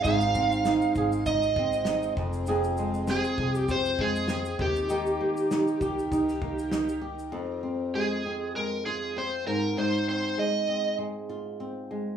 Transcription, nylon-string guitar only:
X:1
M:4/4
L:1/8
Q:"Swing 16ths" 1/4=99
K:Ab
V:1 name="Nylon-string guitar"
[A,,CEA] C E A E C E F,, | [F,,A] A, C A C A, C E, | [E,G] B, E G E B, E G | F,, C A, C A, F C A,, |
A,, C A, C A, F C A, |]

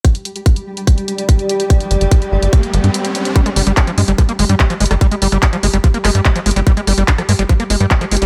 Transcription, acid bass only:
X:1
M:4/4
L:1/16
Q:1/4=145
K:Cm
V:1 name="Acid bass" clef=bass
z16 | z16 | G, A, G, G, D F, A, G, F, B, A, G, G, F, A, G, | G, A, G, G, D F, A, G, F, B, A, G, G, F, A, G, |
G, A, G, G, D F, A, G, F, B, A, G, G, F, A, G, |]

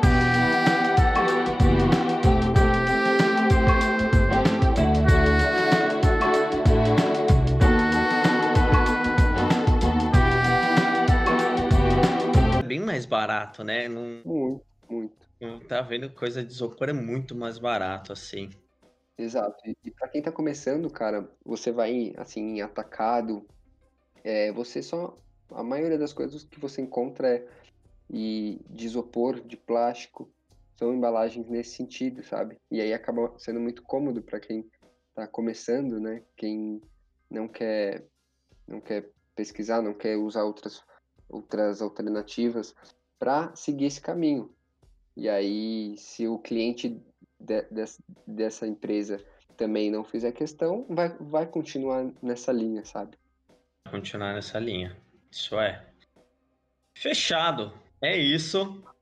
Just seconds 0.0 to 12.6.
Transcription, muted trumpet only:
X:1
M:4/4
L:1/16
Q:"Swing 16ths" 1/4=95
K:Em
V:1 name="Muted trumpet"
G6 A3 z6 z | G6 c6 z4 | F6 A3 z6 z | F6 B6 z4 |
G6 A3 z6 z |]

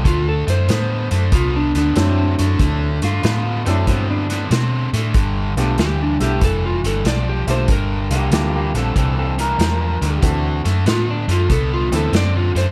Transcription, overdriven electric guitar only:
X:1
M:4/4
L:1/8
Q:"Swing" 1/4=94
K:G
V:1 name="Overdriven electric guitar" clef=bass
[D,A,] [D,A,] [D,B,] [D,A,] [D,B,] [D,B,] [D,C] [D,A,] | [D,A,] [D,A,] [D,B,] [D,A,] [D,B,] [D,B,] [D,C] [D,A,] | [G,,D,] [G,,D,] [G,,E,] [G,,D,] [G,,E,] [G,,E,] [G,,=F,] [G,,D,] | [G,,D,] [G,,D,] [G,,E,] [G,,D,] [G,,E,] [G,,E,] [G,,=F,] [G,,D,] |
[D,A,] [D,A,] [D,B,] [D,A,] [D,B,] [D,B,] [D,C] [D,A,] |]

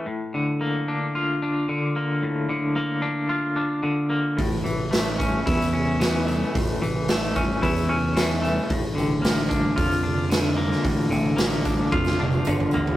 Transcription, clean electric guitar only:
X:1
M:4/4
L:1/8
Q:1/4=111
K:none
V:1 name="Clean electric guitar"
A,, D, _B, D F D D, B, | A,, D, _B, D F D D, B, | A,, E, A, ^C E C E, A, | A,, E, A, ^C E C E, A, |
A,, D, _B, D F D D, B, | A,, D, _B, D F D D, B, |]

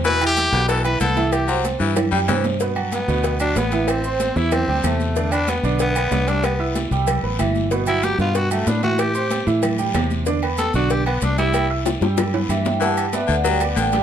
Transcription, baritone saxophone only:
X:1
M:4/4
L:1/8
Q:1/4=188
K:G
V:1 name="Baritone saxophone" clef=bass
E,3 D, E,2 D,2- | D, F,2 E,2 G, E,2 | z8 | z8 |
z8 | z8 | z8 | z8 |
z8 | z8 | E,3 D, F,2 D,2 |]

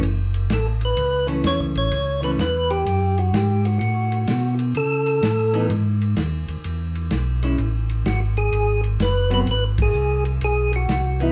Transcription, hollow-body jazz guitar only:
X:1
M:4/4
L:1/8
Q:"Swing" 1/4=127
K:F#dor
V:1 name="Hollow-body jazz guitar"
z4 z [E,A,C]3 | z [E,A,C] z6 | z6 z [E,B,D] | z6 z [G,CE] |
z6 z [F,B,^B,] | z6 z [E,B,D] |]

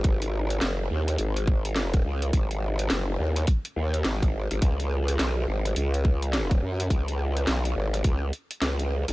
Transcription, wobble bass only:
X:1
M:4/4
L:1/16
Q:"Swing 16ths" 1/4=105
K:G#m
V:1 name="Wobble bass" clef=bass
G,,,4 F,,,2 D,,2 G,,,6 C,,2 | G,,,4 F,,,2 D,,2 z2 D,,2 G,,,3 G,,, | C,,4 B,,,2 G,,,2 C,,6 F,,2 | C,,4 B,,,2 G,,,2 C,,2 z2 C,,3 G,,, |]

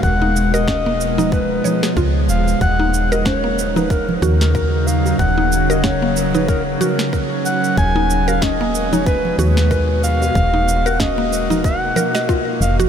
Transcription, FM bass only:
X:1
M:4/4
L:1/8
Q:"Swing 16ths" 1/4=93
K:Abdor
V:1 name="FM bass" clef=bass
E,,,4- E,,, z D,, E,,, | E,,,4- E,,, E,,3 | E,,,4- E,,, z3 | E,,,4- E,,, E,,3 |
E,,,4- E,,, z2 F,,, |]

